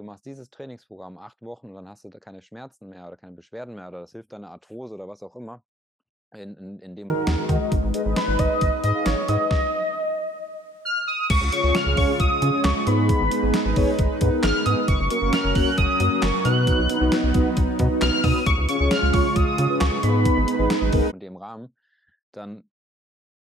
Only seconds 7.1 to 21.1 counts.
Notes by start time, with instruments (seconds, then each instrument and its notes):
Already playing: analog synth pad D#3 G#3 F#4, analog synth lead A#4
7.16 analog polysynth D#4 F#4 A#4 F#5
7.27 analog synth bass D#2, snare, closed hi-hat
7.49 analog synth bass D#3, analog polysynth D#4 F#4 A#4 D#5, kick, closed hi-hat
7.60 analog polysynth D#4 F#4 A#4 D#5
7.72 analog synth bass G#1, analog synth pad D#4 B4, kick, closed hi-hat
7.83 analog synth bass G#1
7.94 analog polysynth D#4 G#4 B4 D#5, closed hi-hat
8.05 analog synth bass G#1, analog polysynth D#4 G#4 B4 D#5
8.16 analog synth lead B4, snare, closed hi-hat
8.28 analog synth bass G#1
8.39 analog synth bass G#1, analog polysynth D#4 G#4 B4 D#5, analog synth lead D#5, kick, closed hi-hat
8.61 analog synth bass G#1, kick, closed hi-hat
8.83 analog synth bass G#2, analog polysynth D#4 G#4 B4 D#5, analog synth lead D#5, closed hi-hat
8.95 analog polysynth D#4 G#4 B4 F5
9.06 analog synth bass G#1, analog synth lead C#5, snare, closed hi-hat
9.28 analog synth bass G#2, analog polysynth D#4 G#4 B4 F#5, analog synth lead D#5, closed hi-hat
9.40 analog polysynth D#4 G#4 B4 D#5
9.51 kick, snare
10.85 analog synth lead F6
11.07 analog synth lead D#6
11.30 analog synth bass C#2, analog synth pad C#3 G#3 F4, analog synth lead C#6, kick, closed hi-hat, crash
11.41 analog synth bass C#2
11.52 analog polysynth C#4 F4 G#4 C#5, analog synth lead C#6, closed hi-hat
11.63 analog synth bass C#2, analog polysynth C#4 F4 G#4 C#5
11.75 analog synth lead F6, snare, closed hi-hat
11.86 analog synth bass C#2
11.97 analog synth bass C#2, analog polysynth C#4 F4 G#4 C#5, analog synth lead C#6, kick, open hi-hat
12.20 analog synth bass C#2, analog synth lead D#6, kick, closed hi-hat
12.42 analog synth bass C#3, analog polysynth C#4 F4 G#4 C#5, closed hi-hat
12.53 analog polysynth C#4 F4 G#4 C#5
12.64 analog synth bass C#2, analog synth lead C#6, snare, clap, closed hi-hat
12.86 analog synth bass G#2, analog polysynth B3 D#4 G#4 B4, analog synth pad D#4 B4, analog synth lead B5, closed hi-hat
13.09 kick, closed hi-hat
13.20 analog synth bass G#1
13.31 analog polysynth B3 D#4 G#4 B4, closed hi-hat
13.42 analog synth bass G#1, analog polysynth B3 D#4 G#4 B4
13.54 snare, closed hi-hat
13.65 analog synth bass G#1
13.76 analog synth bass G#1, analog polysynth B3 D#4 G#4 C#5, kick, open hi-hat
13.99 analog synth bass G#1, kick, closed hi-hat
14.21 analog synth bass G#2, analog polysynth B3 D#4 G#4 B4, kick, closed hi-hat
14.32 analog polysynth B3 D#4 G#4 A#4
14.43 analog synth bass G#1, analog synth lead F6, snare, clap, closed hi-hat
14.66 analog synth bass G#2, analog polysynth B3 D#4 G#4 B4, analog synth lead D#6, closed hi-hat
14.88 analog synth bass F#1, analog synth pad F#3 C#4 A#4, analog synth lead C#6, kick, closed hi-hat
14.99 analog synth bass F#1
15.10 analog polysynth A#3 C#4 F#4 A#4, analog synth lead C#6, closed hi-hat
15.22 analog synth bass F#1, analog polysynth A#3 C#4 F#4 A#4
15.33 analog synth lead F6, snare, closed hi-hat
15.44 analog synth bass F#1
15.55 analog synth bass F#1, analog polysynth A#3 C#4 F#4 A#4, analog synth lead F#6, kick, open hi-hat
15.78 analog synth bass F#1, analog synth lead D#6, kick, closed hi-hat
16.00 analog synth bass F#2, analog polysynth A#3 C#4 F#4 A#4, closed hi-hat
16.11 analog polysynth A#3 C#4 F#4 A#4
16.22 analog synth bass F#1, analog synth lead C#6, snare, clap, closed hi-hat
16.45 analog synth bass B2, analog polysynth B3 D#4 F#4 B4, analog synth pad B3 D#4, analog synth lead F#6, closed hi-hat
16.67 kick, closed hi-hat
16.78 analog synth bass B1
16.89 analog polysynth B3 D#4 F#4 B4, closed hi-hat
17.01 analog synth bass B1, analog polysynth B3 D#4 F#4 B4
17.12 snare, closed hi-hat
17.23 analog synth bass B1
17.34 analog synth bass B1, analog polysynth B3 D#4 F#4 B4, kick, closed hi-hat
17.57 analog synth bass B1, kick, closed hi-hat
17.79 analog synth bass B2, analog polysynth B3 D#4 F#4 B4, kick, closed hi-hat
17.90 analog polysynth B3 D#4 F#4 B4
18.01 analog synth bass B1, analog synth lead F6, snare, clap, closed hi-hat
18.24 analog synth bass B2, analog polysynth B3 D#4 F#4 B4, analog synth lead D#6, kick, open hi-hat
18.46 analog synth bass C#2, analog synth pad C#3 G#3 F4, analog synth lead C#6, kick, closed hi-hat
18.58 analog synth bass C#2
18.69 analog polysynth C#4 F4 G#4 C#5, analog synth lead C#6, closed hi-hat
18.80 analog synth bass C#2, analog polysynth C#4 F4 G#4 C#5
18.91 analog synth lead F6, snare, closed hi-hat
19.02 analog synth bass C#2
19.13 analog synth bass C#2, analog polysynth C#4 F4 G#4 C#5, analog synth lead C#6, kick, open hi-hat
19.35 analog synth bass C#2, analog synth lead D#6, kick, closed hi-hat
19.58 analog synth bass C#3, analog polysynth C#4 F4 G#4 C#5, closed hi-hat
19.69 analog polysynth C#4 F4 G#4 B4
19.80 analog synth bass C#2, analog synth lead C#6, snare, clap, closed hi-hat
20.03 analog synth bass G#2, analog polysynth B3 D#4 G#4 B4, analog synth pad D#4 B4, analog synth lead B5, closed hi-hat
20.25 kick, closed hi-hat
20.37 analog synth bass G#1
20.48 analog polysynth B3 D#4 G#4 B4, closed hi-hat
20.59 analog synth bass G#1, analog polysynth B3 D#4 G#4 B4
20.70 snare, closed hi-hat
20.81 analog synth bass G#1
20.93 analog synth bass G#1, analog polysynth B3 D#4 G#4 A#4, kick, open hi-hat